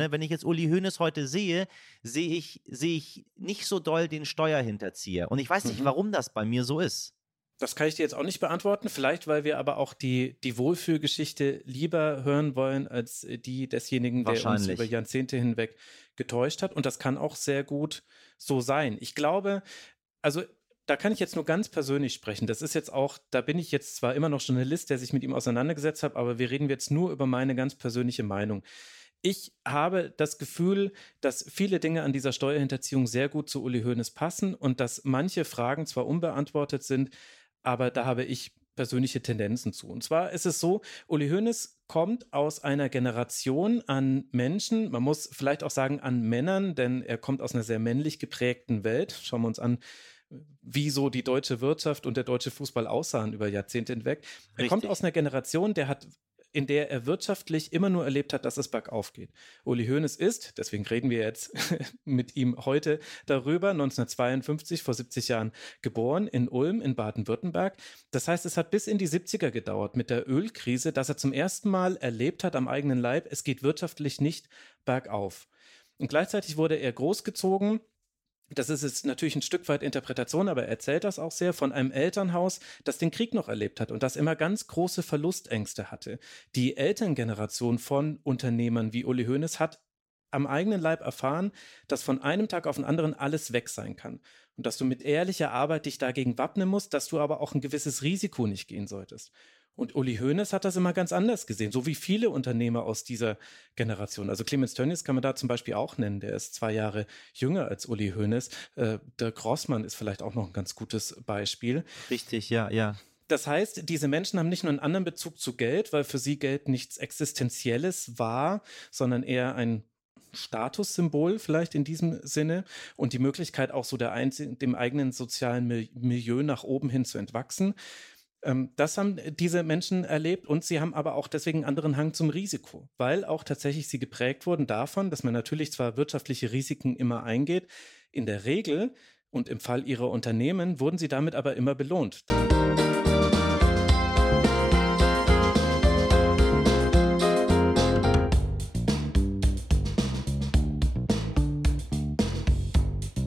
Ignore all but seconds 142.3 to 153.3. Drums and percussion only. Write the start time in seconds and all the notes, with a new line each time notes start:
142.37 closed hi-hat
142.50 kick, closed hi-hat, tambourine
142.77 closed hi-hat, tambourine
142.93 closed hi-hat
143.05 closed hi-hat, tambourine
143.21 snare
143.32 snare, closed hi-hat, tambourine
143.48 snare
143.60 kick, closed hi-hat, tambourine
143.75 snare
143.88 kick, closed hi-hat, tambourine
144.16 kick, closed hi-hat, tambourine
144.44 snare, closed hi-hat, tambourine
144.59 closed hi-hat
144.71 kick, closed hi-hat, tambourine
144.98 kick, closed hi-hat, tambourine
145.15 closed hi-hat
145.27 kick, closed hi-hat, tambourine
145.41 snare
145.55 snare, closed hi-hat, tambourine
145.70 snare
145.83 kick, closed hi-hat, tambourine
145.97 snare
146.10 kick, closed hi-hat, tambourine
146.38 kick, closed hi-hat, tambourine
146.65 snare, closed hi-hat, tambourine
146.80 closed hi-hat
146.93 kick, closed hi-hat, tambourine
147.19 closed hi-hat, tambourine
147.36 closed hi-hat
147.48 closed hi-hat, tambourine
147.76 snare, tambourine
147.96 mid tom
148.03 tambourine
148.14 floor tom
148.32 kick, closed hi-hat
148.59 closed hi-hat
148.75 closed hi-hat
148.88 snare, closed hi-hat
149.15 kick, closed hi-hat
149.42 kick, closed hi-hat
149.57 closed hi-hat
149.71 kick, closed hi-hat
149.84 snare
149.98 snare, closed hi-hat
150.13 snare
150.27 closed hi-hat
150.41 snare
150.54 kick, closed hi-hat
150.82 kick, closed hi-hat
151.10 snare, closed hi-hat
151.36 kick, closed hi-hat
151.64 kick, closed hi-hat
151.79 closed hi-hat
151.92 closed hi-hat
152.19 snare, closed hi-hat
152.34 snare
152.47 kick, open hi-hat
152.74 kick, closed hi-hat
153.02 closed hi-hat
153.16 closed hi-hat